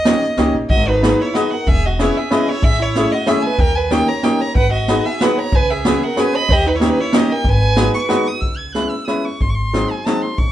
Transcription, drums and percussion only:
0.05 snare, closed hi-hat
0.37 snare, closed hi-hat
0.70 kick, closed hi-hat
1.03 snare, closed hi-hat
1.35 snare, closed hi-hat
1.67 kick, closed hi-hat
1.99 snare, closed hi-hat
2.31 snare, closed hi-hat
2.63 kick, closed hi-hat
2.95 snare, closed hi-hat
3.26 snare, closed hi-hat
3.58 kick, closed hi-hat
3.91 snare, closed hi-hat
4.23 snare, closed hi-hat
4.55 kick, closed hi-hat
4.88 snare, closed hi-hat
5.21 snare, closed hi-hat
5.52 kick, closed hi-hat
5.85 snare, closed hi-hat
6.17 snare, closed hi-hat
6.49 kick, closed hi-hat
6.81 snare, closed hi-hat
7.13 snare, closed hi-hat
7.44 kick, closed hi-hat
7.76 snare, closed hi-hat
8.09 snare, closed hi-hat
8.42 kick, closed hi-hat
8.75 snare, closed hi-hat
9.08 snare, closed hi-hat
9.40 kick, closed hi-hat
9.74 snare, closed hi-hat
10.06 snare, closed hi-hat
10.38 kick, closed hi-hat

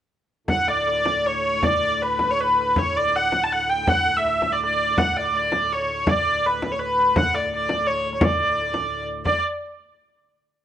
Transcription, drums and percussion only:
0.48 frame drum
1.05 frame drum
1.63 frame drum
2.19 frame drum
2.76 frame drum
3.32 frame drum
3.87 frame drum
4.26 frame drum
4.42 frame drum
4.98 frame drum
5.52 frame drum
6.07 frame drum
6.62 frame drum
7.16 frame drum
7.69 frame drum
8.21 frame drum
8.74 frame drum
9.25 frame drum

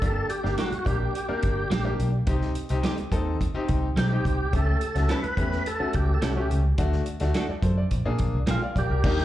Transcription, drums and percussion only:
0.02 kick, closed hi-hat
0.30 closed hi-hat
0.45 snare
0.58 snare, closed hi-hat
0.72 closed hi-hat
0.86 kick, closed hi-hat
1.15 closed hi-hat
1.43 kick, closed hi-hat
1.72 snare, closed hi-hat
2.00 closed hi-hat
2.27 kick, closed hi-hat
2.42 snare
2.55 closed hi-hat
2.69 closed hi-hat
2.83 snare, closed hi-hat
2.98 closed hi-hat
3.12 kick, closed hi-hat
3.41 kick, closed hi-hat
3.69 kick, closed hi-hat
3.97 snare, closed hi-hat
4.25 kick, closed hi-hat
4.53 kick, closed hi-hat
4.81 closed hi-hat
4.96 snare, closed hi-hat
5.09 snare, closed hi-hat
5.24 closed hi-hat
5.37 kick, closed hi-hat
5.52 snare
5.66 closed hi-hat
5.93 kick, closed hi-hat
6.22 snare, closed hi-hat
6.51 closed hi-hat
6.78 kick, closed hi-hat
6.93 snare
7.06 closed hi-hat
7.20 snare, closed hi-hat
7.34 snare, closed hi-hat
7.62 kick, closed hi-hat
7.91 kick, closed hi-hat
8.18 kick, closed hi-hat
8.47 snare, closed hi-hat
8.76 kick, closed hi-hat
9.04 kick, crash
9.18 snare

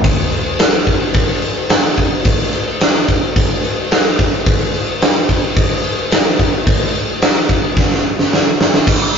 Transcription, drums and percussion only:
0.04 kick, crash
0.32 crash
0.59 snare, crash
0.87 kick, crash
1.14 kick, crash
1.42 crash
1.69 snare, crash
1.97 kick, crash
2.25 kick, crash
2.53 crash
2.81 snare, crash
3.08 kick, crash
3.36 kick, crash
3.64 crash
3.91 snare, crash
4.19 kick, crash
4.46 kick, crash
4.74 crash
5.02 snare, crash
5.29 kick, crash
5.56 kick, crash
5.84 crash
6.12 snare, crash
6.39 kick, crash
6.67 kick, crash
6.95 crash
7.22 snare, crash
7.49 kick, crash
7.77 kick, snare
7.92 snare
8.19 snare
8.33 snare
8.61 snare
8.74 snare
8.87 kick, crash

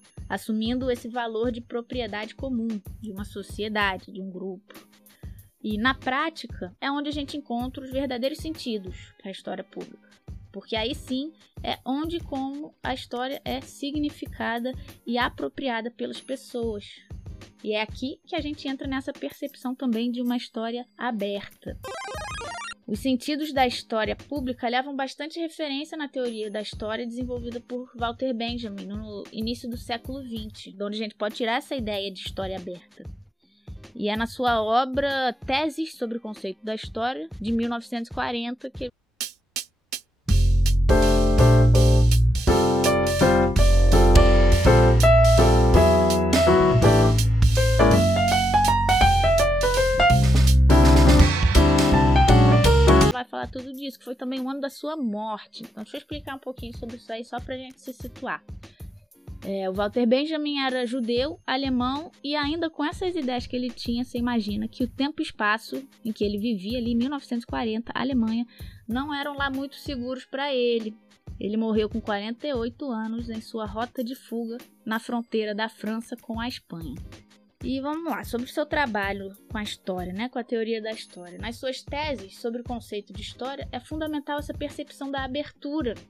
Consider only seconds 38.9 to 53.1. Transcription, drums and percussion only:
39.21 closed hi-hat
39.56 closed hi-hat
39.93 closed hi-hat
40.29 kick, open hi-hat
40.66 closed hi-hat
40.89 kick, open hi-hat
41.02 open hi-hat
41.38 kick, open hi-hat
41.75 open hi-hat
42.11 closed hi-hat
42.35 open hi-hat
42.47 kick, open hi-hat
42.84 closed hi-hat
43.07 open hi-hat
43.19 open hi-hat
43.56 kick, open hi-hat
43.92 open hi-hat
44.15 kick, ride
44.52 open hi-hat
44.65 kick, open hi-hat
45.00 closed hi-hat
45.25 open hi-hat
45.37 open hi-hat
45.74 kick, open hi-hat
46.10 closed hi-hat
46.33 snare, ride
46.82 kick, open hi-hat
47.18 closed hi-hat
47.42 kick, open hi-hat
47.55 open hi-hat
47.91 kick, open hi-hat
48.28 open hi-hat
48.65 closed hi-hat
48.89 open hi-hat
49.01 kick, open hi-hat
49.38 closed hi-hat
49.61 open hi-hat
49.74 open hi-hat
50.10 kick, open hi-hat
50.22 snare
50.35 snare
50.47 closed hi-hat
50.70 open hi-hat
50.84 snare
50.95 snare
51.08 snare
51.19 kick, crash
51.43 kick
51.55 kick, hi-hat pedal, ride
51.78 snare, ride
51.92 kick
52.28 kick, ride
52.64 kick, hi-hat pedal, ride
52.88 ride
53.01 kick, hi-hat pedal, ride

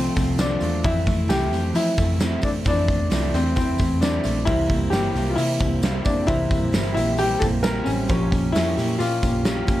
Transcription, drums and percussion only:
0.16 kick, hi-hat pedal, open hi-hat, tambourine
0.39 snare, hi-hat pedal, open hi-hat, tambourine
0.61 hi-hat pedal, open hi-hat, tambourine
0.84 kick, hi-hat pedal, open hi-hat
1.07 kick, hi-hat pedal, open hi-hat, tambourine
1.30 snare, hi-hat pedal, open hi-hat, tambourine
1.53 hi-hat pedal, open hi-hat, tambourine
1.75 hi-hat pedal, open hi-hat, tambourine
1.98 kick, hi-hat pedal, open hi-hat, tambourine
2.20 snare, hi-hat pedal, open hi-hat, tambourine
2.42 kick, hi-hat pedal, open hi-hat, tambourine
2.65 kick, hi-hat pedal, open hi-hat, tambourine
2.88 kick, hi-hat pedal, open hi-hat, tambourine
3.11 snare, hi-hat pedal, open hi-hat, tambourine
3.34 snare, hi-hat pedal, open hi-hat, tambourine
3.56 kick, hi-hat pedal, open hi-hat, tambourine
3.78 kick, hi-hat pedal, open hi-hat, tambourine
4.02 snare, hi-hat pedal, open hi-hat, tambourine
4.24 hi-hat pedal, open hi-hat, tambourine
4.46 kick, hi-hat pedal, open hi-hat, tambourine
4.70 kick, hi-hat pedal, open hi-hat
4.93 snare, hi-hat pedal, open hi-hat, tambourine
5.15 snare, hi-hat pedal, open hi-hat, tambourine
5.38 hi-hat pedal, open hi-hat, tambourine
5.59 kick, hi-hat pedal, open hi-hat, tambourine
5.83 snare, hi-hat pedal, open hi-hat, tambourine
6.05 kick, hi-hat pedal, open hi-hat, tambourine
6.27 kick, hi-hat pedal, open hi-hat, tambourine
6.51 kick, hi-hat pedal, open hi-hat, tambourine
6.73 snare, hi-hat pedal, open hi-hat, tambourine
6.96 hi-hat pedal, open hi-hat, tambourine
7.18 hi-hat pedal, open hi-hat, tambourine
7.41 kick, hi-hat pedal, open hi-hat, tambourine
7.64 snare, hi-hat pedal, open hi-hat, tambourine
7.86 hi-hat pedal, open hi-hat, tambourine
8.09 kick, hi-hat pedal, open hi-hat, tambourine
8.32 kick, hi-hat pedal, open hi-hat, tambourine
8.55 snare, hi-hat pedal, open hi-hat, tambourine
8.78 snare, hi-hat pedal, open hi-hat, tambourine
9.00 hi-hat pedal, open hi-hat, tambourine
9.23 kick, hi-hat pedal, open hi-hat, tambourine
9.45 snare, hi-hat pedal, open hi-hat, tambourine
9.68 kick, hi-hat pedal, open hi-hat, tambourine

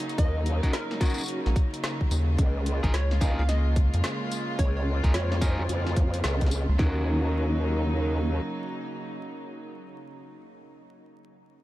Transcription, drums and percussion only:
0.00 closed hi-hat
0.09 closed hi-hat
0.18 kick, closed hi-hat
0.46 closed hi-hat
0.63 kick, closed hi-hat
0.73 snare, closed hi-hat
0.91 snare
1.01 kick, closed hi-hat, tambourine
1.05 tambourine
1.10 tambourine
1.14 tambourine
1.18 tambourine
1.21 tambourine
1.24 tambourine
1.26 closed hi-hat, tambourine
1.46 snare
1.56 kick, closed hi-hat
1.74 closed hi-hat
1.84 snare, closed hi-hat
2.01 kick
2.11 closed hi-hat, tambourine
2.39 kick, closed hi-hat
2.66 closed hi-hat
2.84 kick, closed hi-hat
2.94 snare, closed hi-hat
3.11 snare
3.21 kick, closed hi-hat, tambourine
3.49 snare, closed hi-hat
3.76 kick, closed hi-hat
3.94 closed hi-hat
4.04 snare, closed hi-hat
4.32 closed hi-hat, tambourine
4.59 kick, closed hi-hat
5.04 kick, closed hi-hat
5.14 snare, closed hi-hat
5.32 snare
5.41 kick, closed hi-hat, tambourine
5.69 closed hi-hat
5.87 snare
5.96 kick, closed hi-hat
6.14 closed hi-hat
6.24 snare, closed hi-hat
6.41 kick, closed hi-hat
6.46 snare
6.51 closed hi-hat, tambourine
6.79 kick, snare

